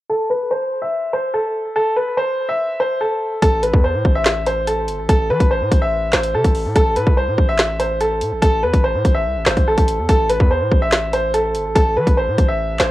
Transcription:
0.09 upright piano A4
0.30 upright piano B4
0.51 upright piano C5
0.82 upright piano E5
1.13 upright piano C5
1.34 upright piano A4
1.76 upright piano A4
1.96 upright piano B4
2.17 upright piano C5
2.49 upright piano E5
2.80 upright piano C5
3.01 upright piano A4
3.42 808-style bass A1, upright piano A4, kick, closed hi-hat
3.63 upright piano B4, closed hi-hat
3.73 808-style bass E2, kick
3.84 upright piano C5
3.94 808-style bass A2
4.05 808-style bass A1, kick
4.15 upright piano E5
4.25 snare, clap, closed hi-hat
4.46 upright piano C5, closed hi-hat
4.67 upright piano A4, closed hi-hat
4.88 808-style bass G1, closed hi-hat
4.99 808-style bass A1
5.09 808-style bass A1, upright piano A4, kick, closed hi-hat
5.30 808-style bass E3, upright piano B4
5.40 808-style bass A1, kick, closed hi-hat
5.51 upright piano C5
5.61 808-style bass A2
5.72 808-style bass A1, kick, closed hi-hat
5.82 upright piano E5
6.13 808-style bass A1, upright piano C5, snare, clap, closed hi-hat
6.23 closed hi-hat
6.34 808-style bass C3, upright piano A4
6.44 808-style bass A1, kick, closed hi-hat
6.55 open hi-hat
6.65 808-style bass A2
6.76 808-style bass A1, upright piano A4, kick, closed hi-hat
6.96 808-style bass A2, upright piano B4, closed hi-hat
7.07 808-style bass C2, kick
7.17 upright piano C5
7.28 808-style bass A2
7.38 808-style bass A1, kick
7.49 upright piano E5
7.59 snare, clap, closed hi-hat
7.80 upright piano C5, closed hi-hat
8.01 upright piano A4, closed hi-hat
8.21 808-style bass A2, closed hi-hat
8.32 808-style bass A1
8.42 808-style bass A1, upright piano A4, kick, closed hi-hat
8.63 808-style bass E2, upright piano B4
8.73 808-style bass A1, kick, closed hi-hat
8.84 upright piano C5
8.94 808-style bass A2
9.05 808-style bass A1, kick, closed hi-hat
9.15 upright piano E5
9.26 808-style bass C2
9.36 808-style bass A1
9.46 808-style bass G1, upright piano C5, cross-stick, snare, clap, closed hi-hat
9.57 808-style bass A1, kick, closed hi-hat
9.68 upright piano A4
9.78 808-style bass A1, kick, closed hi-hat
9.88 closed hi-hat
9.99 808-style bass E2
10.09 808-style bass A1, upright piano A4, kick, closed hi-hat
10.29 upright piano B4, closed hi-hat
10.40 808-style bass E2, kick
10.51 upright piano C5
10.61 808-style bass A2
10.71 808-style bass A1, kick
10.82 upright piano E5
10.92 snare, clap, closed hi-hat
11.13 upright piano C5, closed hi-hat
11.34 upright piano A4, closed hi-hat
11.55 808-style bass G1, closed hi-hat
11.65 808-style bass A1
11.75 808-style bass A1, upright piano A4, kick, closed hi-hat
11.96 808-style bass E3, upright piano B4
12.07 808-style bass A1, kick, closed hi-hat
12.17 upright piano C5
12.28 808-style bass A2
12.38 808-style bass A1, kick, closed hi-hat
12.48 upright piano E5
12.79 808-style bass A1, upright piano C5, snare, clap, closed hi-hat

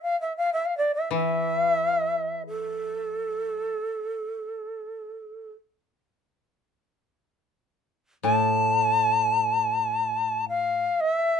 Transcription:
0.03 shakuhachi F5
0.21 shakuhachi E5
0.37 shakuhachi F5
0.53 shakuhachi E5
0.66 shakuhachi F5
0.78 shakuhachi D5
0.95 shakuhachi E5
1.11 koto E3, shakuhachi E5
2.48 shakuhachi A4
8.23 koto A2, shakuhachi A5
10.49 shakuhachi F5
11.00 shakuhachi D#5
11.11 shakuhachi E5

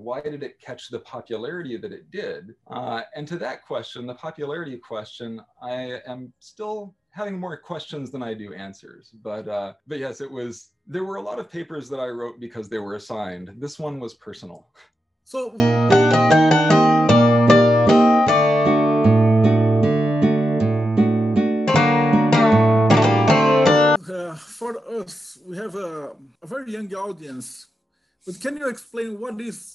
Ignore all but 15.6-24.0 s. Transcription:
Already playing: nylon-string guitar A#2 A#3 D#4 G4, bouzouki A#3 D#5
15.88 nylon-string guitar A#3 D#4 G4, bouzouki D4 F#5
16.10 bouzouki C4 D#5
16.30 nylon-string guitar D#3, bouzouki D#4 G5
16.51 bouzouki D4 F#5
16.69 nylon-string guitar A#3 D#4 G4, bouzouki C4 D#5
17.09 nylon-string guitar A#2, bouzouki A#3 D5
17.47 nylon-string guitar A#3 D#4 G4, bouzouki A#3 D5
17.87 nylon-string guitar A#3 D#4 G4, bouzouki C4 D#5
18.26 nylon-string guitar D3, bouzouki A3 D5
18.65 nylon-string guitar A3 D4 F#4
19.04 nylon-string guitar A2
19.44 nylon-string guitar A3 D4 F#4
19.83 nylon-string guitar D3
20.22 nylon-string guitar A3 D4 F#4
20.60 nylon-string guitar A2
20.97 nylon-string guitar A3 D4 F#4
21.36 nylon-string guitar A3 D4 F#4
21.68 bouzouki A3 C4
21.74 nylon-string guitar D3, bouzouki F#3 A#3
22.13 nylon-string guitar A3 D4 F#4
22.32 bouzouki F#3 A3
22.52 nylon-string guitar A2
22.90 bouzouki G3 A#3, nylon-string guitar A3 D4 F#4
22.94 bouzouki F#3 A3
23.02 bouzouki G3 A#3
23.28 nylon-string guitar D3, bouzouki A3 C4
23.66 bouzouki A#3 D4, nylon-string guitar F#4 A4 D5

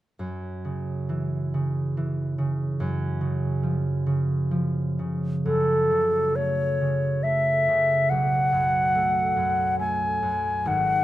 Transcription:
0.19 harp F#2
0.65 harp C#3
1.09 harp E3
1.54 harp C#3
1.97 harp E3
2.38 harp C#3
2.80 harp F#2
3.21 harp C#3
3.63 harp F3
4.06 harp C#3
4.51 harp F3
4.99 harp C#3
5.45 harp F#2, flute A4
5.91 harp C#3
6.36 harp A3, flute C#5
6.81 harp C#3
7.23 harp A3, flute E5
7.68 harp C#3
8.10 harp B1, flute F#5
8.52 harp F#2
8.95 harp A3
9.36 harp F#2
9.79 harp A3, flute G#5
10.22 harp F#2
10.65 harp G#1, flute F#5

